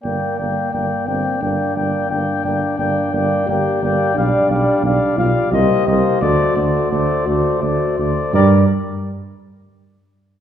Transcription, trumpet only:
\new Staff \with { instrumentName = "Trumpet" } { \time 3/4 \key g \minor \tempo 4 = 87 g''8 g''8 g''8 g''8 g''8 g''8 | g''8 g''8 g''8 g''8 g''8 g''8 | f''8 f''8 f''8 f''8 ees''8 ees''8 | d''8 d''8 d''8 d''8 d''8 d''8 |
d''8 r2 r8 | }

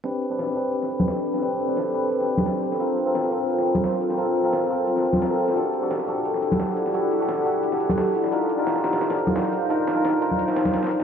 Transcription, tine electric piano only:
\new Staff \with { instrumentName = "Tine electric piano" } { \time 4/4 \key a \minor \tempo 4 = 174 <c' d' g' b'>8. <c' d' g' b'>8. <c' d' g' b'>16 r2 r16 | <c' d' g' b'>8. <c' d' g' b'>8. <c' d' g' b'>16 r2 r16 | <c' f' a' bes'>8. <c' f' a' bes'>8. <c' f' a' bes'>16 r2 r16 | <c' f' a' bes'>8. <c' f' a' bes'>8. <c' f' a' bes'>16 r4. <c' f' a' bes'>8. |
<d' fis' g' a'>8. <d' fis' g' a'>8. <d' fis' g' a'>16 r2 r16 | <d' fis' g' a'>8. <d' fis' g' a'>8. <d' fis' g' a'>16 r2 r16 | <d' ees' f' bes'>8. <d' ees' f' bes'>8. <d' ees' f' bes'>16 r2 r16 | <d' ees' f' bes'>8. <d' ees' f' bes'>8. <d' ees' f' bes'>16 r2 r16 | }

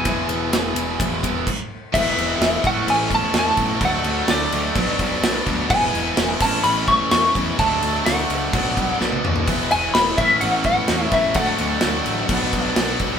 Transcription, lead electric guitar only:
\new Staff \with { instrumentName = "Lead electric guitar" } { \time 4/4 \key a \major \tempo 4 = 127 gis''2. r4 | e''4. fis''8 gis''8 a''8 a''4 | fis''4 d''2 r4 | gis''4. a''8 b''8 cis'''8 cis'''4 |
a''4 fis''2 r4 | r8 gis''8 b''8 e''8 fis''8 fis''4 e''8 | fis''2. r4 | }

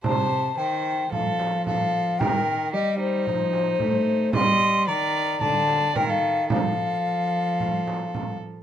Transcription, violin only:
\new Staff \with { instrumentName = "Violin" } { \time 4/4 \key f \mixolydian \tempo 4 = 111 c''4 c''4 a'4 a'4 | bes'4 g'8 ees'2~ ees'8 | ees''4 d''4 d''4 bes'16 a'8. | a'2.~ a'8 r8 | }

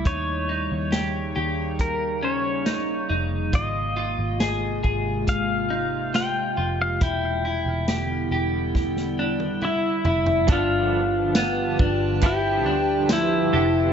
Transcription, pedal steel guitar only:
\new Staff \with { instrumentName = "Pedal steel guitar" } { \time 4/4 \key g \mixolydian \tempo 4 = 69 des''2 bes'8 des''4 r8 | ees''4. r8 f''4 g''8. f''16 | g''2. e'4 | f'2 g'4 e'4 | }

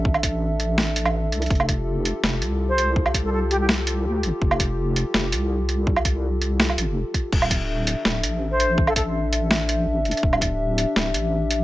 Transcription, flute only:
\new Staff \with { instrumentName = "Flute" } { \time 4/4 \key d \minor \tempo 4 = 165 r1 | r2. r16 c''8 r16 | r8. a'16 a'16 r16 g'16 g'16 r2 | r1 |
r1 | r2. r16 c''8 r16 | r16 a'16 a'16 r2. r16 | r1 | }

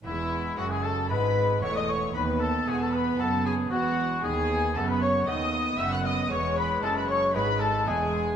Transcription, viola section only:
\new Staff \with { instrumentName = "Viola section" } { \time 4/4 \key e \major \tempo 4 = 115 gis2 gis4 a4 | b2. b4 | b4 b4 b2 | gis2 gis4 gis4 | }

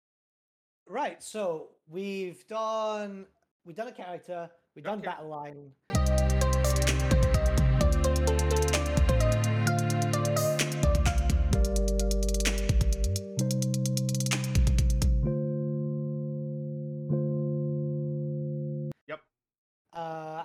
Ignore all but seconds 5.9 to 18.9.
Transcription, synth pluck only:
\new Staff \with { instrumentName = "Synth pluck" } { \time 4/4 \key d \phrygian \tempo 4 = 129 ees''4 c''8 d''4 c''8 ees''4 | d''8 c''8 a'8 a'8 d''8. c''16 ees''8 r8 | f''4 d''8 ees''4 d''8 f''8 r8 | r1 |
r1 | r1 | r1 | }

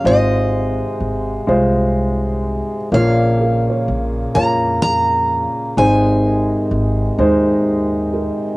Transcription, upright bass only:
\new Staff \with { instrumentName = "Upright bass" } { \clef bass \time 6/8 \key bes \minor \tempo 4. = 42 aes,,4 aes,,8 c,4. | bes,,4 bes,,8 f,4. | aes,,4 aes,,8 ees,4. | }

